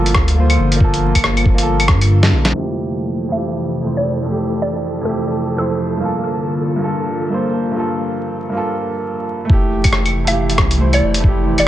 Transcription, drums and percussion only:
0.06 closed hi-hat
0.15 kick, cross-stick
0.28 closed hi-hat
0.50 closed hi-hat, claves
0.72 closed hi-hat
0.80 kick
0.94 closed hi-hat
1.15 kick, closed hi-hat, claves
1.24 cross-stick
1.37 closed hi-hat, claves
1.46 kick
1.58 closed hi-hat
1.80 closed hi-hat, claves
1.88 kick, cross-stick
2.01 closed hi-hat, claves
2.23 snare, closed hi-hat
2.45 snare, closed hi-hat
9.50 kick
9.84 kick, closed hi-hat, claves
9.93 cross-stick
10.05 closed hi-hat, claves
10.27 closed hi-hat
10.50 closed hi-hat
10.58 kick, cross-stick
10.71 closed hi-hat
10.93 closed hi-hat, claves
11.14 closed hi-hat
11.24 kick
11.58 closed hi-hat, claves

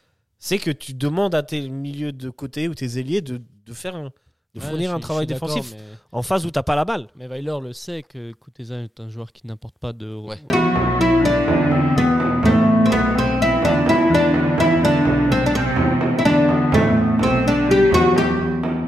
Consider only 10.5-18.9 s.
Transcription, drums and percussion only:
10.76 frame drum
11.48 frame drum
11.71 frame drum
12.20 frame drum
12.43 frame drum
12.91 frame drum
13.62 frame drum
13.86 frame drum
14.34 frame drum
14.58 frame drum
15.05 frame drum
15.76 frame drum
16.01 frame drum
16.49 frame drum
16.72 frame drum
17.19 frame drum
17.92 frame drum
18.16 frame drum
18.63 frame drum

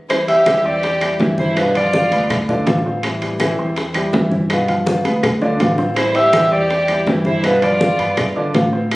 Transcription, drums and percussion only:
0.09 high bongo, high conga, high timbale, claves
0.28 high conga, high timbale
0.46 high bongo, high conga, high timbale, low timbale, claves
0.64 high bongo, high conga
0.83 high bongo, high conga, high timbale
1.01 high bongo, high conga, high timbale, claves
1.20 high bongo, low bongo, high conga, low timbale
1.38 high bongo, high conga
1.57 high bongo, high conga, high timbale, claves
1.75 high conga, high timbale
1.93 high bongo, high conga, low timbale
2.12 high bongo, high conga, high timbale
2.30 high bongo, high conga, low conga, high timbale, claves
2.49 high bongo, high conga, low conga
2.67 high bongo, low bongo, high conga, high timbale, low timbale
2.85 high bongo, high conga
3.03 high bongo, high conga, high timbale, claves
3.22 high conga, high timbale
3.40 high bongo, high conga, high timbale, low timbale, claves
3.58 high bongo, high conga
3.76 high bongo, high conga, high timbale
3.94 high bongo, high conga, high timbale, claves
4.13 high bongo, low bongo, high conga, low timbale
4.31 high bongo, high conga
4.50 high bongo, high conga, high timbale, claves
4.68 high conga, high timbale
4.86 high bongo, high conga, low timbale
5.05 high bongo, high conga, high timbale
5.23 high bongo, high conga, low conga, high timbale, claves
5.42 low bongo, high conga
5.60 low bongo, high conga, high timbale, low timbale
5.78 low bongo, high conga
5.96 high bongo, high conga, high timbale, claves
6.15 high conga, high timbale
6.33 high bongo, high conga, high timbale, low timbale, claves
6.52 high bongo, high conga
6.70 high bongo, high conga, high timbale
6.88 high bongo, high conga, high timbale, claves
7.07 high bongo, low bongo, high conga, low timbale
7.25 high bongo, high conga
7.43 high bongo, high conga, high timbale, claves
7.62 high conga, high timbale
7.80 high bongo, high conga, low timbale
7.99 high bongo, high conga, high timbale
8.17 high bongo, high conga, low conga, high timbale, claves
8.36 high bongo, high conga
8.54 high bongo, low bongo, high conga, high timbale, low timbale
8.73 high bongo, high conga
8.91 high bongo, high conga, high timbale, claves

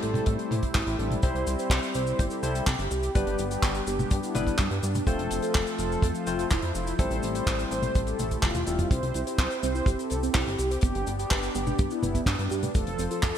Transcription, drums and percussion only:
0.03 closed hi-hat
0.14 closed hi-hat, high tom
0.26 kick, closed hi-hat
0.39 closed hi-hat
0.51 closed hi-hat, high tom
0.63 kick, closed hi-hat
0.75 kick, clap, closed hi-hat
0.87 closed hi-hat
0.99 closed hi-hat
1.11 closed hi-hat, high tom
1.23 kick, closed hi-hat, cabasa
1.36 closed hi-hat
1.47 closed hi-hat, cabasa
1.59 closed hi-hat, cabasa
1.70 kick, clap, closed hi-hat, cabasa
1.83 closed hi-hat, cabasa
1.94 closed hi-hat, cabasa
2.07 cabasa
2.19 kick, closed hi-hat, cabasa
2.30 closed hi-hat, cabasa
2.43 closed hi-hat, cabasa
2.55 closed hi-hat, cabasa
2.67 kick, clap, closed hi-hat, cabasa
2.79 closed hi-hat
2.91 closed hi-hat, cabasa
3.03 closed hi-hat, cabasa
3.15 kick, closed hi-hat, cabasa
3.27 closed hi-hat
3.38 closed hi-hat, cabasa
3.51 closed hi-hat, cabasa
3.63 kick, clap, closed hi-hat, cabasa
3.75 closed hi-hat, cabasa
3.87 closed hi-hat, cabasa
3.99 high tom, cabasa
4.11 kick, closed hi-hat, cabasa
4.23 closed hi-hat, cabasa
4.35 closed hi-hat, high tom, cabasa
4.47 kick, closed hi-hat, cabasa
4.58 kick, clap, closed hi-hat, cabasa
4.71 closed hi-hat
4.83 closed hi-hat, cabasa
4.95 closed hi-hat, high tom, cabasa
5.07 kick, closed hi-hat, cabasa
5.19 closed hi-hat
5.31 closed hi-hat, cabasa
5.42 closed hi-hat, cabasa
5.55 kick, clap, closed hi-hat, cabasa
5.67 closed hi-hat, cabasa
5.78 closed hi-hat, cabasa
5.92 cabasa
6.02 kick, closed hi-hat, cabasa
6.14 closed hi-hat, cabasa
6.27 closed hi-hat, cabasa
6.39 closed hi-hat, cabasa
6.50 kick, clap, closed hi-hat, cabasa
6.62 closed hi-hat
6.75 closed hi-hat, cabasa
6.87 closed hi-hat, cabasa
6.99 kick, closed hi-hat, cabasa
7.11 closed hi-hat, cabasa
7.23 closed hi-hat, cabasa
7.35 closed hi-hat, cabasa
7.47 kick, clap, closed hi-hat, cabasa
7.59 closed hi-hat, cabasa
7.71 closed hi-hat, cabasa
7.82 closed hi-hat, high tom, cabasa
7.95 kick, closed hi-hat, cabasa
8.07 closed hi-hat, cabasa
8.19 closed hi-hat, high tom, cabasa
8.31 kick, closed hi-hat, cabasa
8.43 kick, clap, closed hi-hat, high tom, cabasa
8.55 closed hi-hat, high tom, cabasa
8.67 closed hi-hat, cabasa
8.79 closed hi-hat, mid tom, cabasa
8.91 kick, closed hi-hat, cabasa
9.03 closed hi-hat
9.14 closed hi-hat, cabasa
9.27 closed hi-hat, cabasa
9.38 kick, clap, closed hi-hat, cabasa
9.51 closed hi-hat, cabasa
9.63 closed hi-hat, cabasa
9.75 cabasa
9.86 kick, closed hi-hat, cabasa
9.99 closed hi-hat, cabasa
10.10 closed hi-hat, cabasa
10.23 closed hi-hat, cabasa
10.35 kick, clap, closed hi-hat, cabasa
10.48 closed hi-hat
10.58 closed hi-hat, cabasa
10.71 closed hi-hat, cabasa
10.81 kick, closed hi-hat, cabasa
10.95 closed hi-hat
11.07 closed hi-hat, cabasa
11.19 closed hi-hat, cabasa
11.30 kick, clap, closed hi-hat, cabasa
11.43 closed hi-hat, cabasa
11.55 closed hi-hat, cabasa
11.67 high tom, cabasa
11.79 kick, closed hi-hat, cabasa
11.90 closed hi-hat, cabasa
12.03 closed hi-hat, high tom, cabasa
12.15 kick, closed hi-hat, cabasa
12.26 kick, clap, closed hi-hat, cabasa
12.39 closed hi-hat
12.50 closed hi-hat, cabasa
12.63 closed hi-hat, high tom, cabasa
12.75 kick, closed hi-hat, cabasa
12.87 closed hi-hat
12.99 closed hi-hat, cabasa
13.11 closed hi-hat, cabasa
13.23 kick, clap, closed hi-hat, cabasa

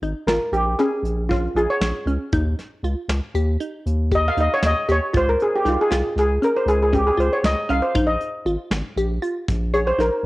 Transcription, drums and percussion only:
0.02 closed hi-hat
0.28 snare, closed hi-hat
0.53 closed hi-hat
0.79 snare, closed hi-hat
1.05 closed hi-hat
1.31 kick, snare, closed hi-hat
1.57 closed hi-hat
1.81 snare, closed hi-hat
2.07 closed hi-hat
2.32 kick, closed hi-hat
2.59 snare, closed hi-hat
2.84 closed hi-hat
3.09 snare, closed hi-hat
3.35 closed hi-hat
3.60 closed hi-hat
3.86 closed hi-hat
4.12 kick, closed hi-hat
4.37 closed hi-hat
4.63 snare, closed hi-hat
4.89 snare, closed hi-hat
5.14 kick, closed hi-hat
5.40 closed hi-hat
5.66 snare, closed hi-hat
5.92 snare, closed hi-hat
6.18 snare, closed hi-hat
6.43 closed hi-hat
6.68 closed hi-hat
6.93 kick, closed hi-hat
7.20 closed hi-hat
7.44 snare, closed hi-hat
7.70 closed hi-hat
7.95 kick, closed hi-hat
8.21 closed hi-hat
8.46 closed hi-hat
8.71 snare, closed hi-hat
8.97 closed hi-hat
9.23 closed hi-hat
9.48 kick, snare, closed hi-hat
9.74 closed hi-hat
10.00 snare, closed hi-hat

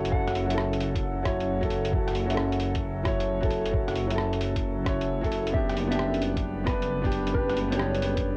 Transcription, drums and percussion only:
0.05 closed hi-hat
0.12 kick
0.28 cross-stick, closed hi-hat
0.35 open hi-hat
0.50 closed hi-hat
0.58 cross-stick
0.73 closed hi-hat
0.80 open hi-hat
0.95 kick, closed hi-hat
1.25 kick, cross-stick, open hi-hat
1.40 closed hi-hat
1.63 kick, closed hi-hat
1.70 open hi-hat
1.85 closed hi-hat
1.93 kick
2.08 cross-stick, closed hi-hat
2.15 open hi-hat
2.30 closed hi-hat
2.37 cross-stick
2.52 closed hi-hat
2.60 open hi-hat
2.75 kick, closed hi-hat
3.05 kick, cross-stick, open hi-hat
3.20 closed hi-hat
3.43 kick, closed hi-hat
3.50 open hi-hat
3.65 closed hi-hat
3.73 kick
3.88 cross-stick, closed hi-hat
3.95 open hi-hat
4.10 closed hi-hat
4.18 cross-stick
4.33 closed hi-hat
4.41 open hi-hat
4.56 kick, closed hi-hat
4.86 kick, cross-stick, open hi-hat
5.01 closed hi-hat
5.24 kick, closed hi-hat
5.32 open hi-hat
5.47 closed hi-hat
5.54 kick
5.69 cross-stick, closed hi-hat
5.77 open hi-hat
5.92 closed hi-hat
5.99 cross-stick
6.14 closed hi-hat
6.22 open hi-hat
6.37 kick, closed hi-hat
6.67 kick, cross-stick, open hi-hat
6.82 closed hi-hat
7.04 kick, closed hi-hat
7.12 open hi-hat
7.27 closed hi-hat
7.34 kick
7.50 cross-stick, closed hi-hat
7.57 open hi-hat
7.72 closed hi-hat
7.80 cross-stick
7.95 closed hi-hat
8.02 open hi-hat
8.17 kick, closed hi-hat

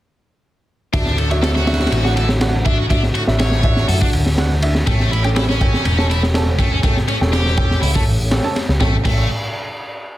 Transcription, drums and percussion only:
0.94 kick, ride
1.06 snare
1.18 ride
1.31 ride
1.43 snare, ride
1.56 snare
1.67 snare, ride
1.73 snare, ride
1.80 snare, ride
1.86 snare, ride
1.92 ride
2.05 snare
2.17 ride
2.29 snare
2.41 snare, ride
2.66 kick, ride
2.90 kick, ride
3.03 snare
3.15 ride
3.27 snare
3.39 snare, ride
3.52 snare
3.63 kick, ride
3.76 snare
3.89 open hi-hat
4.02 kick
4.13 ride
4.26 snare
4.38 snare, ride
4.62 ride
4.75 snare
4.87 kick, ride
5.00 snare
5.13 ride
5.24 ride
5.36 snare, ride
5.49 snare
5.61 kick, ride
5.74 snare
5.85 ride
5.99 snare
6.11 ride
6.23 snare
6.34 snare, ride
6.59 kick, ride
6.83 kick, ride
6.97 snare
7.08 ride
7.22 snare
7.33 snare, ride
7.46 snare
7.57 kick, ride
7.71 snare
7.83 open hi-hat
7.96 kick
8.31 snare, ride
8.56 snare, ride
8.69 snare
8.81 kick, snare
9.05 kick, crash

